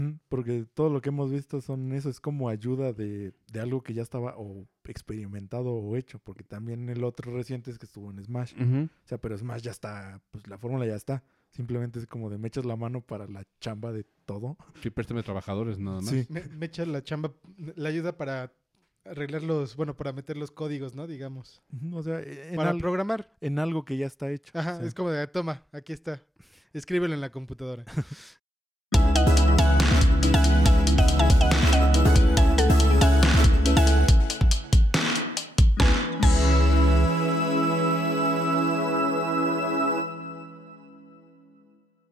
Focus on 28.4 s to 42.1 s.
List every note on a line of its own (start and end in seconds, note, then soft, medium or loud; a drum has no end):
28.92 29.25 C#2 medium
28.92 34.04 C#3 medium
28.92 32.12 E3 medium
28.92 30.19 G#3 medium
28.92 29.00 B3 medium
28.92 32.12 B3 medium
28.92 30.20 C#4 medium
28.92 29.09 C#4 medium
28.92 30.20 D#4 medium
28.92 29.09 E4 medium
28.92 30.21 E4 medium
28.92 29.09 G#4 medium
28.92 29.09 B4 medium
28.92 30.21 B4 medium
28.92 29.09 E5 medium
28.92 29.09 E5 loud
28.92 29.09 G#5 medium
28.92 29.09 E6 loud
28.92 kick loud
28.92 closed hi-hat medium
29.05 29.09 C#4 medium
29.15 29.22 E4 loud
29.15 29.44 D#5 medium
29.15 29.44 F#5 loud
29.15 closed hi-hat medium
29.27 29.56 C#2 medium
29.27 29.32 B3 loud
29.27 29.56 C#4 medium
29.27 29.56 E4 medium
29.27 29.56 G#4 medium
29.27 29.56 B4 medium
29.27 29.56 E5 medium
29.27 29.56 E6 medium
29.37 29.43 C#4 medium
29.37 closed hi-hat medium
29.48 29.52 E4 loud
29.58 29.89 C#2 loud
29.58 29.62 B3 loud
29.58 29.88 C#4 medium
29.58 29.88 E4 medium
29.58 29.88 G#4 medium
29.58 29.88 B4 medium
29.58 29.87 E5 medium
29.58 29.88 F#5 medium
29.58 29.87 G#5 loud
29.58 29.88 F#6 medium
29.58 closed hi-hat medium
29.70 29.75 C#4 medium
29.80 29.86 E4 medium
29.80 snare loud
29.80 closed hi-hat medium
29.91 30.32 C#2 loud
29.91 29.97 B3 medium
29.91 30.31 C#4 medium
29.91 30.31 E4 medium
29.91 30.31 G#4 medium
29.91 30.31 B4 medium
29.91 30.31 E5 loud
29.91 30.31 E6 loud
30.01 30.07 C#4 loud
30.01 kick loud
30.01 closed hi-hat medium
30.13 30.21 E4 medium
30.22 30.63 G#3 loud
30.22 30.29 B3 medium
30.22 30.63 C#4 medium
30.22 30.63 D#4 medium
30.22 30.63 E4 medium
30.22 30.64 B4 loud
30.22 closed hi-hat medium
30.34 30.64 C#2 loud
30.34 30.37 C#4 loud
30.34 30.63 C#4 medium
30.34 30.63 E4 medium
30.34 30.63 G#4 medium
30.34 30.63 B4 medium
30.34 30.55 E5 medium
30.34 30.63 F#5 loud
30.34 30.55 G#5 loud
30.34 30.63 F#6 medium
30.44 30.50 E4 loud
30.44 closed hi-hat medium
30.55 30.61 B3 medium
30.64 30.96 C#2 medium
30.64 31.91 G#3 medium
30.64 30.72 B3 medium
30.64 31.91 C#4 medium
30.64 30.80 C#4 loud
30.64 31.92 D#4 medium
30.64 30.80 E4 medium
30.64 31.92 E4 medium
30.64 30.80 G#4 medium
30.64 30.80 B4 medium
30.64 30.80 E5 loud
30.64 30.87 E5 medium
30.64 30.87 G#5 medium
30.64 30.80 E6 loud
30.64 kick loud
30.64 closed hi-hat medium
30.68 31.93 B4 loud
30.77 30.80 C#4 medium
30.87 30.93 E4 loud
30.87 closed hi-hat medium
30.98 31.28 C#2 loud
30.98 31.04 B3 loud
30.98 31.27 C#4 medium
30.98 31.27 E4 medium
30.98 31.27 G#4 medium
30.98 31.27 B4 medium
30.98 31.12 D#5 medium
30.98 31.27 E5 medium
30.98 31.12 F#5 medium
30.98 31.27 E6 medium
30.98 kick medium
31.08 31.15 C#4 medium
31.08 closed hi-hat medium
31.19 31.23 E4 loud
31.19 31.33 E5 medium
31.19 31.33 G#5 medium
31.30 31.60 C#2 loud
31.30 31.33 B3 loud
31.30 31.60 C#4 medium
31.30 31.60 E4 medium
31.30 31.60 G#4 medium
31.30 31.60 B4 medium
31.30 31.60 F#5 loud
31.30 31.60 F#6 medium
31.30 kick loud
31.30 closed hi-hat medium
31.41 31.47 C#4 medium
31.41 31.62 D#5 medium
31.41 31.62 F#5 loud
31.51 31.57 E4 medium
31.51 snare loud
31.51 closed hi-hat medium
31.62 32.03 C#2 loud
31.62 31.68 B3 medium
31.62 32.03 C#4 medium
31.62 32.03 E4 medium
31.62 32.03 G#4 medium
31.62 32.03 B4 medium
31.62 32.03 E5 loud
31.62 32.03 E6 loud
31.73 31.79 C#4 loud
31.73 31.94 D#5 medium
31.73 31.94 F#5 medium
31.73 closed hi-hat medium
31.84 31.92 E4 medium
31.93 32.05 G#3 medium
31.93 32.00 B3 medium
31.93 32.05 C#4 medium
31.93 32.05 D#4 medium
31.93 32.06 E4 medium
31.93 32.06 B4 medium
31.93 closed hi-hat medium
32.05 32.35 C#2 loud
32.05 32.09 C#4 loud
32.05 32.35 C#4 medium
32.05 32.35 E4 medium
32.05 32.35 G#4 medium
32.05 32.35 A4 medium
32.05 32.35 F#5 medium
32.05 32.35 F#6 loud
32.14 32.34 A3 loud
32.14 34.07 A3 medium
32.14 32.34 C#4 loud
32.14 32.35 E4 loud
32.14 32.22 G#4 loud
32.14 32.35 G#4 loud
32.14 32.35 B4 loud
32.14 34.07 G#5 medium
32.14 kick loud
32.14 closed hi-hat medium
32.27 32.32 C#4 medium
32.35 32.67 C#2 loud
32.35 33.62 A3 medium
32.35 33.63 C#4 medium
32.35 32.43 C#4 medium
32.35 32.52 C#4 medium
32.35 33.63 E4 medium
32.35 32.52 E4 medium
32.35 32.52 G#4 medium
32.35 33.64 G#4 medium
32.35 32.52 A4 medium
32.35 32.52 E5 loud
32.35 32.51 E5 medium
32.35 32.51 G#5 loud
32.35 32.52 E6 loud
32.35 kick loud
32.35 closed hi-hat medium
32.39 33.64 B4 medium
32.48 32.51 E4 medium
32.58 32.65 G#4 loud
32.58 32.87 A4 medium
32.58 32.87 F#5 loud
32.58 closed hi-hat medium
32.70 32.99 C#2 loud
32.70 32.75 C#4 loud
32.70 32.99 C#4 medium
32.70 32.99 E4 medium
32.70 32.99 G#4 medium
32.70 32.99 A4 medium
32.70 32.99 E5 medium
32.70 32.99 E6 medium
32.80 32.86 E4 medium
32.80 closed hi-hat medium
32.91 32.94 G#4 loud
33.01 33.32 C#2 loud
33.01 33.05 C#4 loud
33.01 33.31 C#4 medium
33.01 33.31 E4 medium
33.01 33.31 G#4 medium
33.01 33.31 A4 medium
33.01 33.30 E5 medium
33.01 33.31 F#5 medium
33.01 33.30 G#5 loud
33.01 33.31 F#6 medium
33.01 closed hi-hat medium
33.12 33.18 E4 medium
33.23 33.29 G#4 medium
33.23 snare loud
33.23 closed hi-hat medium
33.34 33.74 C#2 loud
33.34 33.39 C#4 medium
33.34 33.74 C#4 loud
33.34 33.74 E4 medium
33.34 33.74 G#4 medium
33.34 33.74 A4 medium
33.34 33.74 E5 loud
33.34 33.74 E6 loud
33.44 33.50 E4 loud
33.44 kick loud
33.44 closed hi-hat medium
33.55 33.64 G#4 medium
33.65 34.05 A3 medium
33.65 34.06 C#4 medium
33.65 33.72 C#4 medium
33.65 34.06 E4 medium
33.65 34.06 G#4 medium
33.65 34.06 B4 loud
33.65 closed hi-hat medium
33.77 34.04 C#2 loud
33.77 34.06 C#4 medium
33.77 33.80 E4 loud
33.77 34.06 E4 medium
33.77 34.06 G#4 medium
33.77 34.06 A4 medium
33.77 33.98 E5 medium
33.77 34.06 F#5 loud
33.77 33.98 G#5 loud
33.77 34.06 F#6 loud
33.87 33.93 G#4 loud
33.87 closed hi-hat medium
33.98 34.04 C#4 medium
34.08 kick loud
34.08 closed hi-hat medium
34.30 closed hi-hat medium
34.41 kick medium
34.51 closed hi-hat medium
34.73 kick loud
34.73 closed hi-hat medium
34.94 snare loud
34.94 closed hi-hat medium
35.16 closed hi-hat medium
35.37 closed hi-hat medium
35.58 kick loud
35.58 closed hi-hat medium
35.77 35.92 C#2 medium
35.77 39.99 E3 medium
35.77 35.91 G#3 medium
35.77 35.92 B3 loud
35.77 35.91 C#4 medium
35.77 35.92 C#4 medium
35.77 39.99 C#4 medium
35.77 35.92 E4 medium
35.77 35.92 G#4 medium
35.77 35.92 B4 medium
35.77 39.99 B4 medium
35.77 35.92 E5 medium
35.77 35.92 G#5 medium
35.77 35.92 E6 loud
35.77 kick loud
35.77 snare medium
35.81 35.93 E4 medium
35.81 35.94 B4 loud
36.20 37.04 C#2 loud
36.20 40.51 G#3 medium
36.20 36.35 B3 medium
36.20 40.52 C#4 medium
36.20 39.99 C#4 medium
36.20 39.99 E4 medium
36.20 39.99 G#4 medium
36.20 39.99 B4 medium
36.20 39.99 E5 medium
36.20 40.54 G#5 loud
36.20 39.99 E6 medium
36.20 kick loud
36.20 crash medium
36.24 40.56 E4 medium
36.24 40.57 B4 loud